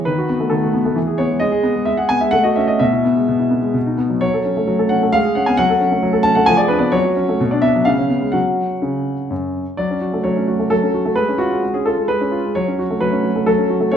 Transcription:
0.05 D#3 B4
0.18 F#4
0.29 B3
0.40 A3
0.50 D#3 A4
0.63 F#4
0.74 B3
0.85 A3
0.96 E3
1.07 G#4
1.18 B3 C#5
1.30 G#3
1.40 G#3 D#5
1.52 G#4
1.63 B3
1.75 G#3
1.85 G#3 E5
1.97 G#4 F#5
2.09 B3 G#5
2.21 G#3 E5
2.31 A3 F#5
2.43 F#4 D#5
2.56 C#4 E5
2.68 F#4 D#5
2.79 B2 E5
2.93 E4
3.04 B3
3.16 G#3
3.28 B2
3.39 E4
3.51 B3
3.62 G#3
3.74 B2
3.86 D#4
3.97 B3
4.10 F#3
4.21 F#3 C#5
4.34 A4
4.45 C#4
4.57 A3
4.67 F#3
4.79 A4
4.89 C#4 F#5
5.03 A3
5.12 G#3 F5
5.25 G#4
5.35 C#4 F#5
5.46 B3 G#5
5.57 F#3 F#5
5.70 A4
5.81 C#4
5.92 A3
6.03 F#3
6.13 A4
6.23 C#4 A5
6.35 A3 F#5
6.46 F3 G#5
6.57 G#4 D5
6.68 D4 B4
6.79 B3 D5
6.92 F#3 C#5
7.05 F#4
7.16 C#4
7.29 A3
7.40 B2
7.51 D4 D5
7.62 B3 E5
7.76 F#3
7.85 C#3 F5
7.98 C#4
8.10 B3
8.21 G#3
8.32 F#3 C#4 F#4 F#5
8.82 C#3
9.30 F#2
9.77 F#3 D5
9.91 C#4
10.02 F#4
10.13 A3
10.24 F#3 C#5
10.37 C#4
10.48 F#4
10.59 A3
10.70 F#3 A4
10.83 C#4
10.94 F#4
11.05 A3
11.16 G#3 B4
11.29 C#4
11.38 F4 F#4
11.52 G#3
11.63 G#3
11.74 C#4 G#4
11.85 F4 A4
11.97 G#3
12.08 G#3 B4
12.21 C#4
12.32 F4
12.45 G#3
12.55 F#3 C#5
12.68 C#4
12.79 F#4
12.90 A3
13.01 F#3 B4
13.12 C#4
13.24 F#4
13.36 A3
13.46 F#3 A4
13.58 C#4
13.70 F#4
13.80 A3
13.91 A3 C#5

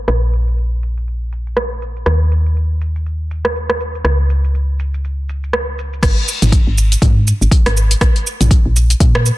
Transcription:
0.08 A#1, cross-stick, shaker
0.33 shaker
0.48 shaker
0.58 shaker
0.83 shaker
0.97 shaker
1.08 shaker
1.32 shaker
1.47 shaker
1.57 cross-stick, shaker
1.82 shaker
1.96 shaker
2.06 D#2, cross-stick, shaker
2.32 shaker
2.46 shaker
2.57 shaker
2.81 shaker
2.96 shaker
3.06 shaker
3.31 shaker
3.45 cross-stick, shaker
3.56 shaker
3.70 cross-stick
3.80 shaker
3.95 shaker
4.04 C#2, cross-stick, shaker
4.30 shaker
4.44 shaker
4.55 shaker
4.79 shaker
4.94 shaker
5.04 shaker
5.29 shaker
5.44 shaker
5.53 cross-stick, shaker
5.79 shaker
5.93 shaker
6.03 G#1, kick, cross-stick, closed hi-hat, crash, shaker
6.28 shaker
6.42 G#1, closed hi-hat, mid tom, shaker
6.52 kick, closed hi-hat, shaker
6.67 G#1
6.78 shaker
6.92 closed hi-hat, shaker
7.02 G#2, kick, closed hi-hat, mid tom, shaker
7.27 shaker
7.41 G#1, shaker
7.51 kick, closed hi-hat, shaker
7.66 G#1, cross-stick, closed hi-hat
7.77 shaker
7.91 closed hi-hat, shaker
8.01 A#1, kick, cross-stick, closed hi-hat, shaker
8.16 closed hi-hat
8.27 shaker
8.41 A#1, closed hi-hat, mid tom, shaker
8.51 kick, closed hi-hat, shaker
8.65 A#1
8.76 shaker
8.90 closed hi-hat, shaker
9.00 A#2, kick, closed hi-hat, shaker
9.15 cross-stick
9.26 shaker

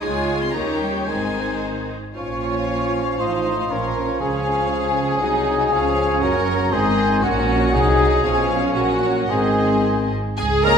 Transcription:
0.02 C#2 G#3 F4 G#4 C#5 G#5 G#6
0.41 C4 C6
0.53 D#2 D#3 G3 A#3 C#4 D#4 G4 C#5 A#5 G6
0.80 G3 G5
1.07 G#1 D#3 G#3 C4 D#4 G#4 C5 G#5 G#6
2.16 A#1 A#2 F3 C#4 F4 C#5 F5 C#6
3.19 A1 A2 D#4 F4 C5 D#5 C6
3.70 A#1 A#2 C#4 A#4 C#5 A#5
4.21 C#2 C#3 F3 G#4 F5 G#5
5.21 C2 C3 F#3 D#4 D#5 F#5
5.72 C#2 C#3 F3 C#4 C#5 F5
6.23 F#1 F#2 F#3 F#4 A#4 F#5 A#5
6.72 G#1 G#2 D#3 C4 G#4 C5 D#5 G#5
7.22 A#1 A#2 F#3 C#4 F#4 A#4 C#5 F#5
7.73 C2 C3 D#4 G#4 D#5 G#5
8.24 B1 B2 F3 C#4 C#5 F5
8.75 A#1 A#2 F#3 F#4 A#4 F#5
9.29 G#1 G#2 D#3 C4 G#4 C5 D#5 G#5
10.38 C#2 G#3 G#4 G#5
10.64 F3 G#3 A#3 C#4 G#4 A#4 A#5 F6

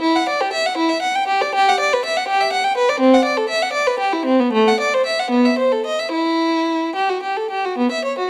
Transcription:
0.01 E4
0.16 F#5
0.29 D5
0.41 G4
0.53 E5
0.66 F#5
0.77 E4
0.89 E5
1.02 F#5
1.15 G5
1.28 G4
1.42 D5
1.55 G4
1.68 F#5
1.80 D5
1.93 B4
2.05 E5
2.17 F#5
2.28 G4
2.41 E5
2.52 F#5
2.64 G5
2.77 B4
2.89 D5
3.00 C4
3.14 F#5
3.25 D5
3.37 A4
3.49 E5
3.62 F#5
3.73 D5
3.87 B4
3.99 G4
4.13 E4
4.25 C4
4.40 B3
4.53 A3
4.68 F#5
4.80 D5
4.94 C5
5.06 E5
5.19 F#5
5.30 B3
5.45 E5
5.58 C5
5.72 A4
5.86 D#5
5.99 E5
6.12 E4
6.95 G4
7.09 F#4
7.22 G4
7.36 A4
7.50 G4
7.65 F#4
7.78 B3
7.91 E5
8.05 C#5
8.18 F#4

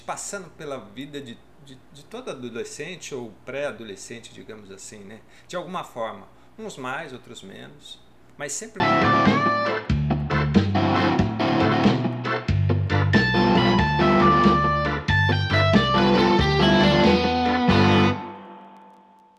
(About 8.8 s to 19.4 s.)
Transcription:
Already playing: A2
8.80 D3 C4 E4 F#4 E5
9.00 A2 E4 F#4 A4 C5 D5, snare, ride
9.13 D3 C4 E4 F#4
9.25 A2 D5, snare, ride
9.46 muted overdriven electric guitar stroke
9.65 E4 F#4 A4 C5, snare, ride
9.89 D2, kick, ride
10.11 muted overdriven electric guitar stroke
10.30 D2 E4 F#4 A4 C5, snare, ride
10.54 G2, muted overdriven electric guitar stroke, snare, ride
10.75 D3 C4 E4 F#4
10.94 D3 C4 E4 F#4 A4 C5, snare, ride
11.19 A2, muted overdriven electric guitar stroke, kick, snare, ride
11.40 D3 C4 E4 F#4
11.60 A2 E4 F#4 A4 C5, snare, ride
11.72 D3 C4 E4 F#4
11.83 B2, snare, ride
12.04 muted overdriven electric guitar stroke
12.24 E4 F#4 A4 C5, snare, ride
12.48 G1, kick, ride
12.70 muted overdriven electric guitar stroke
12.90 G1 D4 F4 A4 B4, snare, ride
13.13 B1 A5, muted overdriven electric guitar stroke, snare, ride
13.34 G3 B3 F4 A4
13.55 B1 G3 B3 D4 F4 A4 B4 B5, snare, ride
13.78 D2 A5, muted overdriven electric guitar stroke, kick, snare, ride
13.99 G3 B3 F4 A4 E5
14.19 D2 D4 F4 A4 B4 D5, snare, ride
14.32 G3 B3 F4 A4
14.43 D2 D5, snare, ride
14.64 muted overdriven electric guitar stroke
14.84 D4 F4 A4 B4, snare, ride
15.08 G1 A5, kick, ride
15.29 G5, muted overdriven electric guitar stroke
15.50 G1 D4 F4 A4 B4 E5, snare, ride
15.73 C2 D5, muted overdriven electric guitar stroke, snare, ride
15.94 G3 B3 F4 A4 B4
16.14 G3 B3 D4 F4 A4 B4, snare, ride
16.18 A4
16.39 D2 G4, muted overdriven electric guitar stroke, kick, snare, ride
16.59 G3 B3 E4 F4 A4
16.79 D2 D4 F4 A4 D5, snare, ride
16.83 D4
16.92 G3 B3 F4 A4
17.03 E2 B3, snare, ride
17.24 muted overdriven electric guitar stroke
17.45 D4 F4 A4 B4, snare, ride
17.68 G1 G3 B3 D4 F4 A4 B4, kick, splash

